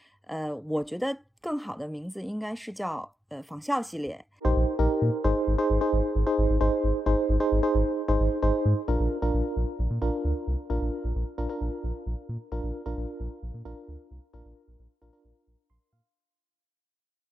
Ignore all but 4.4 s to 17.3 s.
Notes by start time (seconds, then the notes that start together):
4.45 A#1 D#4 G4 C5
4.56 A#1
4.79 A#1 D#4 G4 A#4
5.02 A#2
5.24 G#1 D#4 G#4 C5
5.47 G#1
5.58 D#4 G#4 C5
5.70 G#1
5.81 D#4 G#4 C5
5.93 G#1
6.15 G#1
6.27 D#4 G#4 C5
6.38 G#1
6.50 G#1
6.61 G#1 D#4 G#4 C5
6.84 G#1
7.06 G#1 D#4 G#4 C5
7.29 G#1
7.40 D#4 G#4 C5
7.52 G#1
7.63 D#4 G#4 C5
7.75 G#1
8.08 G#1 D#4 G#4 C5
8.20 G#1
8.43 G#1 D#4 G#4 C5
8.65 G#2
8.88 A#1 D4 F4 A#4
9.00 A#1
9.22 A#1 D4 F4 A#4
9.34 A#1
9.56 A#1
9.79 A#1
9.90 A#2
10.02 A#1 D4 F4 A#4
10.24 D2
10.47 C2
10.70 A#1 D4 F4 A#4
10.81 A#1
11.04 A#1
11.15 A#1
11.38 A#1 D4 F4 A#4
11.49 D4 F4 A#4
11.61 A#1
11.84 A#1
12.06 A#1
12.29 A#2
12.52 A#1 D4 F4 A#4
12.63 A#1
12.86 A#1 D4 F4 A#4
12.97 A#1
13.20 A#1
13.43 A#1
13.54 A#2
13.65 A#1 D4 F4 A#4
13.88 D2
14.11 C2
14.33 A#1 D4 F4 A#4
14.45 A#1
14.68 A#1
14.79 A#1
15.02 A#1 D4 F4 A#4
15.13 D4 F4 A#4
15.24 A#1
15.47 A#1
15.70 A#1 C6
15.93 A#2 F5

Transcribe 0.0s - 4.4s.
呃，我觉得更好的名字应该是叫呃仿效系列。